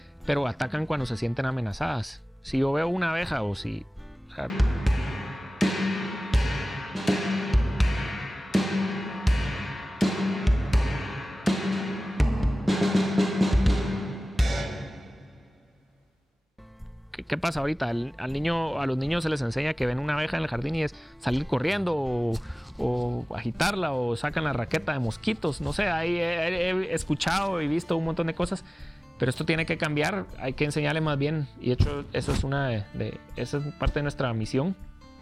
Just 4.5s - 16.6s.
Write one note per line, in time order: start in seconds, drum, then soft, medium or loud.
4.60 kick medium
4.87 kick loud
4.87 crash soft
5.61 snare loud
5.61 crash medium
6.34 kick loud
6.34 crash medium
6.95 snare soft
7.07 snare loud
7.07 crash medium
7.54 kick medium
7.80 kick loud
7.80 crash medium
8.54 snare loud
8.54 crash medium
9.27 kick loud
9.27 crash medium
10.01 snare loud
10.01 crash medium
10.47 kick medium
10.73 kick loud
10.73 crash medium
11.46 snare loud
11.46 crash medium
11.71 snare soft
12.20 kick loud
12.20 high tom medium
12.43 kick medium
12.68 snare medium
12.81 snare medium
12.95 snare medium
13.18 snare medium
13.41 snare medium
13.53 kick medium
13.66 kick loud
13.66 snare medium
14.39 kick loud
14.39 crash medium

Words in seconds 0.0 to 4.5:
pero atacan cuando se sienten amenazadas. Si yo veo una abeja o si...